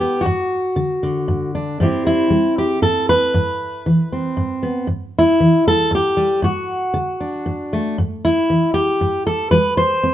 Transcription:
0.00 0.20 G2 medium
0.00 0.22 B3 soft
0.00 0.24 G4 medium
0.21 1.52 F#4 medium
0.26 0.72 G2 medium
0.76 1.02 D3 medium
1.03 1.80 D3 soft
1.28 1.74 G2 medium
1.55 1.77 D4 soft
1.80 2.26 G2 medium
1.80 2.29 G3 soft
1.80 3.32 C4 soft
1.80 2.07 E4 soft
1.80 2.06 G4 soft
2.07 2.58 E4 medium
2.30 2.77 G3 medium
2.58 2.82 G4 medium
2.82 3.29 G2 medium
2.82 3.08 A4 medium
3.09 4.64 B4 medium
3.34 3.81 G2 medium
3.86 4.33 E3 medium
4.12 4.87 C4 soft
4.37 4.84 G2 medium
4.63 4.86 B3 soft
4.87 5.35 G2 medium
5.18 5.67 E4 medium
5.40 5.87 E3 medium
5.68 5.93 A4 loud
5.91 6.39 G2 medium
5.91 6.44 G4 medium
6.17 6.44 G3 soft
6.42 6.90 G2 medium
6.42 7.99 F#4 medium
6.94 7.41 D3 medium
7.20 7.95 D4 soft
7.46 7.93 G2 medium
7.73 7.96 A3 soft
7.98 8.45 G2 medium
8.25 8.73 E4 medium
8.50 8.97 E3 medium
8.74 9.26 G4 medium
9.01 9.48 G2 medium
9.27 9.51 A4 medium
9.51 9.99 G3 medium
9.51 9.77 B4 loud
9.77 10.13 C5 medium
10.03 10.13 C4 medium

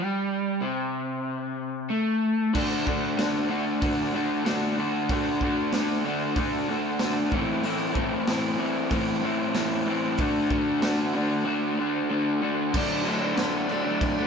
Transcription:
0.00 0.61 G3 loud
0.61 1.89 C3 medium
1.90 2.53 A3 medium
2.53 2.85 D3 medium
2.53 2.86 A3 medium
2.53 2.87 D4 loud
2.53 2.88 F#4 loud
2.53 kick loud
2.53 crash loud
2.86 3.17 D3 medium
2.86 3.18 A3 medium
2.86 3.19 D4 medium
2.86 3.20 F#4 medium
2.86 kick medium
3.17 3.48 D3 medium
3.17 3.49 A3 medium
3.17 3.49 D4 medium
3.17 3.50 F#4 loud
3.17 snare loud
3.17 open hi-hat medium
3.49 3.79 D3 medium
3.49 3.81 A3 medium
3.49 3.81 D4 medium
3.49 3.83 F#4 loud
3.81 4.12 D3 loud
3.81 4.14 A3 medium
3.81 4.14 D4 loud
3.81 4.15 F#4 loud
3.81 kick loud
3.81 open hi-hat medium
4.14 4.43 D3 medium
4.14 4.45 A3 medium
4.14 4.46 D4 medium
4.14 4.46 F#4 medium
4.44 4.76 D3 medium
4.44 4.78 A3 medium
4.44 4.78 D4 medium
4.44 4.79 F#4 medium
4.44 snare loud
4.44 open hi-hat medium
4.77 5.10 D3 medium
4.77 5.11 A3 medium
4.77 5.11 D4 medium
4.77 5.12 F#4 medium
5.09 5.41 D3 medium
5.09 5.43 A3 loud
5.09 5.43 D4 medium
5.09 kick loud
5.09 open hi-hat medium
5.13 5.44 F#4 loud
5.41 5.71 D3 medium
5.41 5.73 A3 medium
5.41 5.74 D4 loud
5.41 5.74 F#4 loud
5.41 kick medium
5.72 6.04 D3 medium
5.72 6.05 A3 medium
5.72 6.05 D4 medium
5.72 6.06 F#4 medium
5.72 snare loud
5.72 open hi-hat medium
6.05 6.35 D3 medium
6.05 6.37 A3 medium
6.05 6.37 D4 loud
6.05 6.38 F#4 medium
6.36 6.67 D3 medium
6.36 6.69 A3 loud
6.36 6.69 D4 loud
6.36 6.70 F#4 loud
6.36 kick loud
6.36 open hi-hat medium
6.68 6.99 D3 medium
6.68 7.01 A3 medium
6.68 7.01 D4 medium
6.68 7.02 F#4 medium
6.99 7.30 D3 medium
6.99 7.33 A3 medium
6.99 7.31 D4 loud
6.99 snare loud
6.99 open hi-hat medium
7.03 7.32 F#4 loud
7.31 7.61 A2 medium
7.31 7.62 E3 loud
7.31 7.64 A3 loud
7.31 7.64 C4 loud
7.31 7.65 E4 loud
7.31 kick loud
7.63 7.93 A2 medium
7.63 7.93 E3 medium
7.63 7.96 A3 medium
7.63 7.95 C4 loud
7.63 7.96 E4 medium
7.63 open hi-hat medium
7.94 8.25 A2 medium
7.94 8.27 E3 medium
7.94 8.28 A3 loud
7.94 8.28 C4 loud
7.94 8.28 E4 loud
7.94 kick medium
8.27 8.56 A2 medium
8.27 8.57 E3 medium
8.27 8.59 A3 medium
8.27 8.59 C4 medium
8.27 8.59 E4 loud
8.27 snare loud
8.27 open hi-hat medium
8.57 8.89 A2 medium
8.57 8.90 E3 medium
8.57 8.91 A3 medium
8.57 8.91 C4 medium
8.57 8.92 E4 medium
8.90 9.21 A2 loud
8.90 9.22 E3 loud
8.90 9.24 A3 loud
8.90 9.24 C4 loud
8.90 9.25 E4 loud
8.90 kick loud
8.90 open hi-hat medium
9.22 9.53 A2 medium
9.22 9.54 E3 medium
9.22 9.56 A3 medium
9.22 9.56 C4 medium
9.22 9.56 E4 loud
9.54 9.85 A2 loud
9.54 9.85 E3 loud
9.54 9.87 A3 medium
9.54 9.87 C4 medium
9.54 9.88 E4 loud
9.54 snare loud
9.54 open hi-hat medium
9.86 10.17 A2 medium
9.86 10.17 E3 medium
9.86 10.20 A3 medium
9.86 10.18 C4 medium
9.86 10.18 E4 loud
10.17 10.49 D3 loud
10.17 10.50 A3 loud
10.17 10.51 D4 loud
10.17 kick loud
10.17 open hi-hat medium
10.22 10.52 F#4 loud
10.50 10.81 D3 medium
10.50 10.82 A3 medium
10.50 10.83 D4 medium
10.50 10.84 F#4 loud
10.50 kick medium
10.82 11.12 D3 medium
10.82 11.14 A3 loud
10.82 11.14 D4 medium
10.82 11.15 F#4 loud
10.82 snare loud
10.82 open hi-hat medium
11.14 11.43 D3 medium
11.14 11.44 A3 medium
11.14 11.45 D4 loud
11.14 11.46 F#4 loud
11.44 11.78 D3 medium
11.44 11.79 A3 loud
11.44 11.79 D4 loud
11.44 11.80 F#4 loud
11.79 12.08 D3 medium
11.79 12.09 A3 medium
11.79 12.10 D4 loud
11.79 12.11 F#4 medium
12.10 12.40 D3 loud
12.10 12.41 A3 loud
12.10 12.42 D4 loud
12.10 12.43 F#4 loud
12.42 12.71 D3 medium
12.42 12.72 A3 medium
12.42 12.72 D4 medium
12.42 12.73 F#4 medium
12.73 13.04 D3 medium
12.73 13.05 F#3 medium
12.73 13.07 A3 loud
12.73 kick loud
12.73 crash loud
12.73 crash medium
12.77 13.08 D4 loud
13.04 13.35 D3 medium
13.04 13.25 F#3 medium
13.04 13.22 A3 medium
13.04 crash medium
13.09 13.20 D4 medium
13.21 13.38 A3 medium
13.21 13.40 D4 medium
13.25 13.37 F#3 medium
13.35 13.68 D3 medium
13.35 13.70 F#3 medium
13.35 13.71 A3 loud
13.35 snare loud
13.35 crash medium
13.41 13.73 D4 medium
13.69 14.16 D3 medium
13.69 13.88 F#3 medium
13.69 13.86 A3 medium
13.69 crash medium
13.73 13.84 D4 medium
13.84 14.18 A3 medium
13.84 14.16 D4 medium
13.89 14.20 F#3 medium
14.01 kick loud
14.01 crash medium
14.16 14.27 A3 medium
14.16 14.27 D4 medium
14.21 14.27 F#3 medium

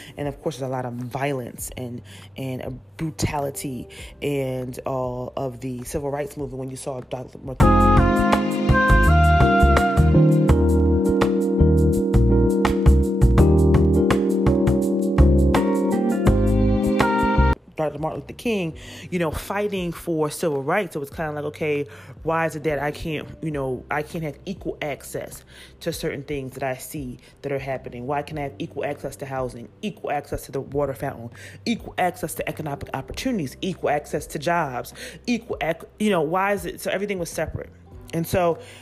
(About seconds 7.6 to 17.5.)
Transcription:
7.60 8.06 F1 loud
7.60 9.03 D#3 medium
7.60 9.03 G#3 medium
7.60 8.81 G#3 loud
7.60 8.81 C4 medium
7.60 8.81 D#4 medium
7.60 10.46 F4 medium
7.60 8.82 F4 medium
7.60 8.01 G#4 loud
7.60 8.82 C5 loud
7.60 cajon bass loud
7.80 shaker soft
7.97 8.44 F4 medium
7.97 cajon bass medium
8.16 muted fingered electric bass stroke soft
8.16 shaker soft
8.32 finger snap medium
8.32 cajon slap loud
8.32 shaker medium
8.51 shaker soft
8.69 9.11 C5 medium
8.69 muted fingered electric bass stroke soft
8.69 cajon bass loud
8.88 9.03 G#1 medium
8.88 cajon bass medium
8.88 shaker soft
9.03 9.35 D#2 loud
9.03 10.47 C#3 medium
9.03 10.47 G3 medium
9.03 cajon slap soft
9.03 shaker medium
9.09 10.15 F5 loud
9.24 shaker soft
9.40 10.02 G3 medium
9.40 10.02 C#4 medium
9.40 10.02 D#4 medium
9.40 10.02 F4 medium
9.40 10.03 A#4 medium
9.40 muted fingered electric bass stroke soft
9.40 cajon bass medium
9.60 9.75 C#2 loud
9.60 shaker medium
9.77 finger snap medium
9.77 cajon slap loud
9.77 shaker medium
9.97 10.11 D#2 medium
9.97 cajon bass medium
9.97 shaker soft
10.11 10.44 D#3 medium
10.11 10.43 G3 medium
10.11 10.44 C#4 medium
10.11 10.44 D#4 medium
10.11 10.44 F4 medium
10.11 10.44 C5 medium
10.11 cajon slap soft
10.32 shaker medium
10.49 10.95 D#2 medium
10.49 10.95 G3 loud
10.49 10.95 C#4 loud
10.49 10.95 D#4 medium
10.49 10.95 F4 medium
10.49 10.96 A#4 loud
10.49 cajon bass loud
10.49 shaker medium
10.69 shaker soft
10.86 cajon slap soft
11.04 11.49 G3 medium
11.04 11.49 C#4 medium
11.04 11.49 D#4 medium
11.04 11.50 F4 medium
11.04 11.50 A#4 medium
11.04 shaker medium
11.08 muted fingered electric bass stroke soft
11.21 finger snap medium
11.21 cajon slap loud
11.21 shaker medium
11.41 shaker soft
11.57 11.88 D#2 medium
11.57 12.19 G3 medium
11.57 12.19 C#4 medium
11.57 12.19 D#4 medium
11.57 12.19 F4 medium
11.57 12.20 A#4 medium
11.57 cajon slap soft
11.78 shaker soft
11.93 muted fingered electric bass stroke soft
11.93 cajon slap soft
11.93 shaker medium
12.14 12.44 A#1 medium
12.14 cajon bass medium
12.14 shaker soft
12.28 13.21 G3 medium
12.28 13.22 C#4 medium
12.28 13.22 D#4 medium
12.28 13.22 F4 medium
12.28 13.22 A#4 medium
12.28 cajon slap soft
12.50 shaker soft
12.65 finger snap medium
12.65 cajon slap loud
12.65 shaker medium
12.69 muted fingered electric bass stroke soft
12.86 13.00 C#2 medium
12.86 cajon bass medium
12.86 shaker soft
13.00 cajon slap soft
13.00 shaker soft
13.21 13.36 A#1 medium
13.21 cajon bass medium
13.21 shaker soft
13.38 13.97 D#2 loud
13.38 13.84 G3 loud
13.38 13.84 C#4 medium
13.38 13.84 D#4 medium
13.38 13.84 F4 medium
13.38 13.85 G4 loud
13.38 cajon bass loud
13.38 shaker medium
13.58 shaker soft
13.74 cajon bass medium
13.94 14.38 G3 medium
13.94 14.39 C#4 medium
13.94 14.39 D#4 medium
13.94 14.39 F4 medium
13.94 14.39 A#4 medium
13.94 shaker soft
14.11 finger snap medium
14.11 cajon slap loud
14.11 shaker medium
14.30 shaker soft
14.46 15.08 G3 medium
14.46 15.08 C#4 medium
14.46 15.08 D#4 medium
14.46 15.08 F4 medium
14.46 15.09 C#5 medium
14.46 cajon bass medium
14.67 cajon bass medium
14.67 shaker soft
14.82 cajon slap soft
14.82 shaker medium
15.02 shaker soft
15.18 15.48 C#2 medium
15.18 16.10 G3 medium
15.18 16.10 C#4 medium
15.18 16.11 D#4 medium
15.18 16.11 F4 medium
15.18 16.11 C5 medium
15.18 cajon bass medium
15.39 shaker soft
15.55 15.90 C#4 medium
15.55 15.90 A#4 medium
15.55 finger snap medium
15.55 cajon slap loud
15.55 shaker medium
15.75 shaker soft
15.89 16.11 G4 medium
15.89 cajon slap soft
15.89 shaker soft
15.93 16.11 A#3 medium
16.10 16.46 F4 medium
16.10 shaker medium
16.25 16.73 G#1 loud
16.25 17.53 C3 medium
16.25 16.72 G#3 loud
16.25 17.53 G#3 medium
16.25 16.72 C4 medium
16.25 16.73 D#4 medium
16.25 17.53 G4 medium
16.25 16.73 G4 medium
16.25 16.73 C5 loud
16.25 cajon bass loud
16.25 shaker medium
16.47 shaker soft
16.64 cajon slap soft
16.82 17.53 G#3 medium
16.82 17.53 C4 medium
16.82 17.53 D#4 medium
16.82 17.53 G4 medium
16.82 17.53 C5 medium
16.82 muted fingered electric bass stroke soft
16.82 shaker soft
16.99 17.35 A#4 medium
16.99 finger snap medium
16.99 cajon slap loud
16.99 shaker medium
17.19 muted fingered electric bass stroke soft
17.19 shaker soft
17.37 17.53 C2 medium
17.37 17.53 A#4 medium
17.37 cajon slap soft

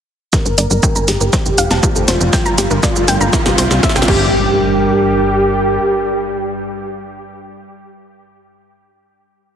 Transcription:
0.33 4.07 G2 medium
0.33 1.32 G3 medium
0.33 4.07 G3 medium
0.33 1.32 D4 medium
0.33 0.39 G4 medium
0.33 1.32 A#4 medium
0.33 1.09 A#4 loud
0.33 kick loud
0.33 snare soft
0.33 riser medium
0.33 shaker medium
0.46 0.55 G1 medium
0.46 0.55 A#4 medium
0.46 shaker soft
0.58 0.68 G1 loud
0.58 0.68 D5 medium
0.58 open hi-hat loud
0.58 shaker medium
0.71 0.80 G1 medium
0.71 shaker soft
0.83 0.93 G5 loud
0.83 kick loud
0.83 shaker medium
0.95 1.05 G1 medium
0.95 1.05 A#5 medium
0.95 shaker soft
1.08 1.18 G1 medium
1.08 2.10 G4 loud
1.08 1.14 G4 medium
1.08 snare medium
1.08 open hi-hat loud
1.08 shaker medium
1.21 1.30 G1 medium
1.21 1.30 A#4 medium
1.21 shaker soft
1.33 2.32 A3 medium
1.33 2.32 F4 medium
1.33 2.32 C5 medium
1.33 1.43 C5 medium
1.33 kick loud
1.33 snare medium
1.33 shaker medium
1.46 1.55 F1 medium
1.46 shaker soft
1.58 1.68 F1 loud
1.58 1.68 F5 loud
1.58 open hi-hat loud
1.58 shaker medium
1.71 1.80 F1 medium
1.71 1.80 A5 medium
1.71 snare medium
1.71 shaker soft
1.83 1.89 F4 medium
1.83 kick loud
1.83 shaker medium
1.95 2.05 F1 medium
1.95 2.05 A4 medium
1.95 shaker soft
2.08 2.18 F1 loud
2.08 4.08 F4 loud
2.08 2.18 C5 medium
2.08 snare medium
2.08 open hi-hat loud
2.08 shaker medium
2.21 2.30 F1 medium
2.21 shaker soft
2.33 4.06 G3 medium
2.33 3.32 D4 medium
2.33 3.32 A#4 medium
2.33 2.43 G5 medium
2.33 kick loud
2.33 snare medium
2.33 shaker medium
2.46 2.55 G1 medium
2.46 2.55 A#5 medium
2.46 shaker soft
2.58 2.68 G1 loud
2.58 2.64 G4 medium
2.58 snare medium
2.58 open hi-hat loud
2.58 shaker medium
2.71 2.80 G1 medium
2.71 2.80 A#4 medium
2.71 shaker soft
2.83 2.93 D5 medium
2.83 kick loud
2.83 snare medium
2.83 shaker medium
2.96 3.05 G1 medium
2.96 shaker soft
3.08 3.18 G1 medium
3.08 3.18 G5 loud
3.08 snare medium
3.08 open hi-hat loud
3.08 shaker medium
3.21 3.30 G1 medium
3.21 3.30 A#5 medium
3.21 shaker soft
3.33 3.39 E4 medium
3.33 4.07 C5 medium
3.33 4.07 E5 medium
3.33 kick loud
3.33 snare medium
3.33 shaker medium
3.46 3.55 C2 medium
3.46 3.55 G4 medium
3.46 snare medium
3.46 shaker soft
3.58 3.68 C2 loud
3.58 3.68 C5 medium
3.58 snare loud
3.58 open hi-hat loud
3.58 shaker medium
3.71 3.80 C2 medium
3.71 snare medium
3.71 shaker soft
3.83 3.93 E5 loud
3.83 kick loud
3.83 snare loud
3.83 shaker medium
3.89 snare medium
3.96 4.05 C2 medium
3.96 4.05 G5 medium
3.96 snare medium
3.96 shaker soft
4.02 snare medium
4.08 5.79 G1 loud
4.08 7.04 G2 medium
4.08 7.04 G3 medium
4.08 7.04 D4 medium
4.08 7.04 G4 loud
4.08 4.55 G4 loud
4.08 7.04 A#4 loud
4.08 kick loud
4.08 crash medium
4.08 impact medium

